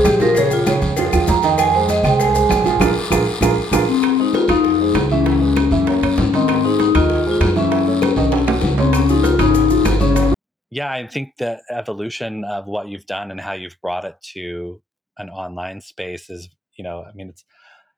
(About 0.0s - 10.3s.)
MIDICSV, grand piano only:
0, 0, Header, 1, 2, 480
1, 0, Start_track
1, 0, Key_signature, -4, "minor"
1, 0, Tempo, 306435
1, 562, Time_signature, 4, 2, 24, 8
1, 16203, End_track
2, 0, Start_track
2, 0, Title_t, "Grand piano"
2, 0, Program_c, 0, 0
2, 0, Note_on_c, 0, 56, 75
2, 0, Note_on_c, 0, 68, 76
2, 0, Note_on_c, 0, 72, 77
2, 242, Note_off_c, 0, 68, 0
2, 243, Note_off_c, 0, 56, 0
2, 252, Note_off_c, 0, 72, 0
2, 343, Note_on_c, 0, 53, 81
2, 344, Note_on_c, 0, 65, 82
2, 347, Note_on_c, 0, 68, 78
2, 531, Note_off_c, 0, 53, 0
2, 532, Note_off_c, 0, 65, 0
2, 534, Note_off_c, 0, 68, 0
2, 588, Note_on_c, 0, 49, 80
2, 599, Note_on_c, 0, 61, 83
2, 601, Note_on_c, 0, 73, 87
2, 971, Note_off_c, 0, 49, 0
2, 977, Note_off_c, 0, 61, 0
2, 978, Note_off_c, 0, 73, 0
2, 1063, Note_on_c, 0, 49, 81
2, 1069, Note_on_c, 0, 61, 85
2, 1071, Note_on_c, 0, 73, 79
2, 1448, Note_off_c, 0, 49, 0
2, 1451, Note_off_c, 0, 61, 0
2, 1452, Note_off_c, 0, 73, 0
2, 1538, Note_on_c, 0, 53, 73
2, 1547, Note_on_c, 0, 65, 76
2, 1548, Note_on_c, 0, 68, 69
2, 1728, Note_off_c, 0, 53, 0
2, 1733, Note_off_c, 0, 65, 0
2, 1734, Note_off_c, 0, 68, 0
2, 1782, Note_on_c, 0, 53, 78
2, 1789, Note_on_c, 0, 65, 78
2, 1790, Note_on_c, 0, 68, 79
2, 2166, Note_off_c, 0, 53, 0
2, 2171, Note_off_c, 0, 65, 0
2, 2172, Note_off_c, 0, 68, 0
2, 2255, Note_on_c, 0, 63, 95
2, 2257, Note_on_c, 0, 51, 95
2, 2262, Note_on_c, 0, 75, 93
2, 2642, Note_off_c, 0, 63, 0
2, 2643, Note_off_c, 0, 51, 0
2, 2646, Note_off_c, 0, 75, 0
2, 2729, Note_on_c, 0, 56, 81
2, 2737, Note_on_c, 0, 68, 80
2, 2743, Note_on_c, 0, 72, 76
2, 3118, Note_off_c, 0, 56, 0
2, 3123, Note_off_c, 0, 68, 0
2, 3127, Note_off_c, 0, 72, 0
2, 3210, Note_on_c, 0, 56, 86
2, 3217, Note_on_c, 0, 68, 86
2, 3220, Note_on_c, 0, 72, 84
2, 3598, Note_off_c, 0, 56, 0
2, 3603, Note_off_c, 0, 68, 0
2, 3604, Note_off_c, 0, 72, 0
2, 3677, Note_on_c, 0, 56, 79
2, 3686, Note_on_c, 0, 68, 81
2, 3690, Note_on_c, 0, 72, 83
2, 4070, Note_off_c, 0, 56, 0
2, 4076, Note_off_c, 0, 68, 0
2, 4078, Note_off_c, 0, 72, 0
2, 4157, Note_on_c, 0, 53, 79
2, 4165, Note_on_c, 0, 65, 79
2, 4169, Note_on_c, 0, 68, 81
2, 4354, Note_off_c, 0, 53, 0
2, 4359, Note_off_c, 0, 65, 0
2, 4361, Note_off_c, 0, 68, 0
2, 4398, Note_on_c, 0, 65, 94
2, 4400, Note_on_c, 0, 68, 98
2, 4401, Note_on_c, 0, 70, 90
2, 4551, Note_off_c, 0, 65, 0
2, 4552, Note_off_c, 0, 68, 0
2, 4553, Note_off_c, 0, 70, 0
2, 4878, Note_on_c, 0, 65, 93
2, 4880, Note_on_c, 0, 70, 91
2, 4885, Note_on_c, 0, 68, 100
2, 5031, Note_off_c, 0, 65, 0
2, 5032, Note_off_c, 0, 70, 0
2, 5035, Note_off_c, 0, 68, 0
2, 5361, Note_on_c, 0, 65, 97
2, 5367, Note_on_c, 0, 68, 100
2, 5369, Note_on_c, 0, 70, 105
2, 5513, Note_off_c, 0, 65, 0
2, 5516, Note_off_c, 0, 68, 0
2, 5518, Note_off_c, 0, 70, 0
2, 5842, Note_on_c, 0, 68, 97
2, 5848, Note_on_c, 0, 65, 97
2, 5850, Note_on_c, 0, 70, 97
2, 5994, Note_off_c, 0, 68, 0
2, 5997, Note_off_c, 0, 65, 0
2, 5998, Note_off_c, 0, 70, 0
2, 6569, Note_on_c, 0, 56, 68
2, 6570, Note_on_c, 0, 68, 64
2, 6579, Note_on_c, 0, 72, 63
2, 6958, Note_off_c, 0, 56, 0
2, 6958, Note_off_c, 0, 68, 0
2, 6964, Note_off_c, 0, 72, 0
2, 7042, Note_on_c, 0, 53, 78
2, 7048, Note_on_c, 0, 77, 82
2, 7050, Note_on_c, 0, 65, 79
2, 7434, Note_off_c, 0, 53, 0
2, 7437, Note_off_c, 0, 77, 0
2, 7438, Note_off_c, 0, 65, 0
2, 7524, Note_on_c, 0, 56, 67
2, 7527, Note_on_c, 0, 68, 64
2, 7540, Note_on_c, 0, 72, 69
2, 7915, Note_off_c, 0, 56, 0
2, 7916, Note_off_c, 0, 68, 0
2, 7924, Note_off_c, 0, 72, 0
2, 8008, Note_on_c, 0, 52, 79
2, 8012, Note_on_c, 0, 64, 80
2, 8014, Note_on_c, 0, 76, 81
2, 8200, Note_off_c, 0, 52, 0
2, 8203, Note_off_c, 0, 64, 0
2, 8204, Note_off_c, 0, 76, 0
2, 8243, Note_on_c, 0, 52, 66
2, 8245, Note_on_c, 0, 64, 71
2, 8250, Note_on_c, 0, 76, 76
2, 8438, Note_off_c, 0, 52, 0
2, 8439, Note_off_c, 0, 64, 0
2, 8442, Note_off_c, 0, 76, 0
2, 8474, Note_on_c, 0, 56, 64
2, 8479, Note_on_c, 0, 68, 68
2, 8483, Note_on_c, 0, 71, 66
2, 8869, Note_off_c, 0, 56, 0
2, 8872, Note_off_c, 0, 68, 0
2, 8875, Note_off_c, 0, 71, 0
2, 8960, Note_on_c, 0, 52, 82
2, 8961, Note_on_c, 0, 64, 88
2, 8963, Note_on_c, 0, 76, 77
2, 9156, Note_off_c, 0, 52, 0
2, 9157, Note_off_c, 0, 64, 0
2, 9158, Note_off_c, 0, 76, 0
2, 9213, Note_on_c, 0, 70, 61
2, 9214, Note_on_c, 0, 58, 67
2, 9222, Note_on_c, 0, 73, 67
2, 9404, Note_off_c, 0, 58, 0
2, 9404, Note_off_c, 0, 70, 0
2, 9409, Note_off_c, 0, 73, 0
2, 9440, Note_on_c, 0, 70, 68
2, 9443, Note_on_c, 0, 58, 73
2, 9449, Note_on_c, 0, 73, 73
2, 9833, Note_off_c, 0, 70, 0
2, 9835, Note_off_c, 0, 58, 0
2, 9838, Note_off_c, 0, 73, 0
2, 9943, Note_on_c, 0, 51, 85
2, 9947, Note_on_c, 0, 75, 79
2, 9950, Note_on_c, 0, 63, 76
2, 10327, Note_off_c, 0, 51, 0
2, 10329, Note_off_c, 0, 75, 0
2, 10331, Note_off_c, 0, 63, 0
2, 10402, Note_on_c, 0, 56, 69
2, 10405, Note_on_c, 0, 68, 70
2, 10407, Note_on_c, 0, 72, 68
2, 10795, Note_off_c, 0, 56, 0
2, 10796, Note_off_c, 0, 68, 0
2, 10798, Note_off_c, 0, 72, 0
2, 10883, Note_on_c, 0, 51, 85
2, 10894, Note_on_c, 0, 63, 83
2, 10900, Note_on_c, 0, 75, 83
2, 11275, Note_off_c, 0, 51, 0
2, 11282, Note_off_c, 0, 63, 0
2, 11285, Note_off_c, 0, 75, 0
2, 11374, Note_on_c, 0, 56, 70
2, 11377, Note_on_c, 0, 68, 69
2, 11392, Note_on_c, 0, 72, 68
2, 11762, Note_off_c, 0, 56, 0
2, 11764, Note_off_c, 0, 68, 0
2, 11772, Note_off_c, 0, 72, 0
2, 11837, Note_on_c, 0, 52, 85
2, 11847, Note_on_c, 0, 64, 77
2, 11847, Note_on_c, 0, 76, 77
2, 12035, Note_off_c, 0, 52, 0
2, 12041, Note_off_c, 0, 64, 0
2, 12041, Note_off_c, 0, 76, 0
2, 12078, Note_on_c, 0, 52, 70
2, 12083, Note_on_c, 0, 76, 74
2, 12084, Note_on_c, 0, 64, 73
2, 12276, Note_off_c, 0, 52, 0
2, 12279, Note_off_c, 0, 64, 0
2, 12279, Note_off_c, 0, 76, 0
2, 12326, Note_on_c, 0, 57, 67
2, 12336, Note_on_c, 0, 69, 65
2, 12342, Note_on_c, 0, 73, 70
2, 12717, Note_off_c, 0, 57, 0
2, 12723, Note_off_c, 0, 69, 0
2, 12727, Note_off_c, 0, 73, 0
2, 12795, Note_on_c, 0, 51, 83
2, 12797, Note_on_c, 0, 63, 81
2, 12807, Note_on_c, 0, 75, 82
2, 12994, Note_off_c, 0, 51, 0
2, 12995, Note_off_c, 0, 63, 0
2, 13001, Note_off_c, 0, 75, 0
2, 13036, Note_on_c, 0, 54, 64
2, 13040, Note_on_c, 0, 66, 67
2, 13046, Note_on_c, 0, 69, 69
2, 13235, Note_off_c, 0, 54, 0
2, 13237, Note_off_c, 0, 66, 0
2, 13241, Note_off_c, 0, 69, 0
2, 13277, Note_on_c, 0, 66, 66
2, 13278, Note_on_c, 0, 54, 69
2, 13290, Note_on_c, 0, 69, 67
2, 13672, Note_off_c, 0, 66, 0
2, 13673, Note_off_c, 0, 54, 0
2, 13680, Note_off_c, 0, 69, 0
2, 13762, Note_on_c, 0, 49, 77
2, 13765, Note_on_c, 0, 61, 83
2, 13770, Note_on_c, 0, 73, 76
2, 14155, Note_off_c, 0, 49, 0
2, 14157, Note_off_c, 0, 61, 0
2, 14160, Note_off_c, 0, 73, 0
2, 14248, Note_on_c, 0, 68, 69
2, 14249, Note_on_c, 0, 53, 66
2, 14254, Note_on_c, 0, 65, 67
2, 14639, Note_off_c, 0, 53, 0
2, 14639, Note_off_c, 0, 68, 0
2, 14642, Note_off_c, 0, 65, 0
2, 14724, Note_on_c, 0, 49, 86
2, 14733, Note_on_c, 0, 61, 83
2, 14742, Note_on_c, 0, 73, 78
2, 15117, Note_off_c, 0, 49, 0
2, 15122, Note_off_c, 0, 61, 0
2, 15127, Note_off_c, 0, 73, 0
2, 15192, Note_on_c, 0, 53, 67
2, 15199, Note_on_c, 0, 65, 68
2, 15199, Note_on_c, 0, 68, 65
2, 15590, Note_off_c, 0, 53, 0
2, 15594, Note_off_c, 0, 65, 0
2, 15594, Note_off_c, 0, 68, 0
2, 15670, Note_on_c, 0, 61, 79
2, 15671, Note_on_c, 0, 49, 83
2, 15678, Note_on_c, 0, 73, 82
2, 15870, Note_off_c, 0, 49, 0
2, 15872, Note_off_c, 0, 61, 0
2, 15877, Note_off_c, 0, 73, 0
2, 15893, Note_on_c, 0, 49, 66
2, 15898, Note_on_c, 0, 61, 69
2, 15911, Note_on_c, 0, 73, 75
2, 16102, Note_off_c, 0, 49, 0
2, 16105, Note_off_c, 0, 61, 0
2, 16113, Note_off_c, 0, 73, 0
2, 16203, End_track
0, 0, End_of_file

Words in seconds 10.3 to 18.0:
yeah, I think the evolution of what you've done and how you've brought it to an online space is, you know, I mean, it's